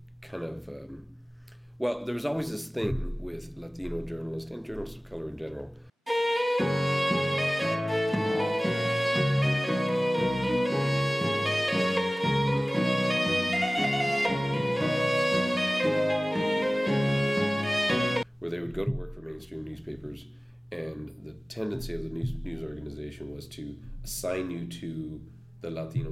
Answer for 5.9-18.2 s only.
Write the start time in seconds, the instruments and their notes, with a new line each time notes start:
6.08 violin A#4
6.36 violin B4
6.59 upright bass F#1, nylon-string guitar F#3 A#3 C#4 F#4 G#4, violin C#5
7.10 upright bass F#1, nylon-string guitar A#3 C#4 F#4 G#4
7.38 violin D#5
7.60 upright bass A1, nylon-string guitar A2 E3 A3 C#4 E4 A4, violin C#5
7.89 violin A4
8.11 upright bass G#1, nylon-string guitar A3 C#4 E4 A4, violin A4
8.39 violin B4
8.62 upright bass A#1, nylon-string guitar A#3 C#4 F#4 A#4, violin C#5
9.15 upright bass C#2, nylon-string guitar A#3 C#4 F#4 A#4
9.42 nylon-string guitar F#4 A#4, violin D#5
9.46 nylon-string guitar C#4
9.64 upright bass B1, nylon-string guitar B2 D#3 F#3 B3, violin C#5
9.68 nylon-string guitar D#4 B4
9.91 violin B4
10.15 upright bass C2, nylon-string guitar F#3, violin A#4
10.19 nylon-string guitar B3 D#4 B4
10.43 violin B4
10.48 nylon-string guitar F#3 B3 D#4 B4
10.65 violin C#5
10.70 upright bass C#2, nylon-string guitar C#3 A#3 C#4 F4 G#4
11.21 upright bass G#1, nylon-string guitar A#3 C#4 F4 G#4
11.46 violin D#5
11.68 violin C#5
11.72 upright bass F#2, nylon-string guitar F#3 C#4 G#4 A#4
11.97 violin A#4
12.19 upright bass C#2, violin A#4
12.25 nylon-string guitar F#3 C#4 G#4 A#4
12.47 violin B4
12.52 nylon-string guitar C#4 G#4 A#4
12.71 upright bass B1, violin C#5
12.75 nylon-string guitar B2 D#3 F#3 B3 D#4 B4
13.10 violin D#5
13.26 upright bass F#2, nylon-string guitar F#3 B3 D#4 B4
13.53 violin F5
13.62 violin F#5
13.68 violin F5
13.75 upright bass C#2, nylon-string guitar C#3 G#3 C#4 F4 C#5, violin F#5
13.84 violin F5
13.93 violin F#5
14.00 violin F5
14.05 upright bass D#2
14.25 upright bass C#2, nylon-string guitar G#3, violin A#4
14.29 nylon-string guitar C#4 F4 C#5
14.53 upright bass B1, violin B4
14.77 upright bass B1, nylon-string guitar B2 D#3 F#3, violin C#5
14.81 nylon-string guitar B3 D#4 B4
15.32 upright bass F#2, nylon-string guitar F#3 B3 D#4 B4
15.57 violin D#5
15.80 upright bass G#1, violin C5
15.84 nylon-string guitar G#2 D#3 G#3 C4 D#4 G#4
16.10 violin G#4
16.33 upright bass D#2, nylon-string guitar G#3 C4 D#4 G#4, violin A#4
16.62 violin C5
16.86 upright bass C#2, nylon-string guitar C#3 G#3 C#4 F4 G#4, violin C#5
17.37 upright bass G#1, nylon-string guitar G#3 C#4 F4 G#4
17.66 violin D#5
17.89 upright bass B1, nylon-string guitar B3 C#4 F#4 B4, violin C#5
18.16 violin A#4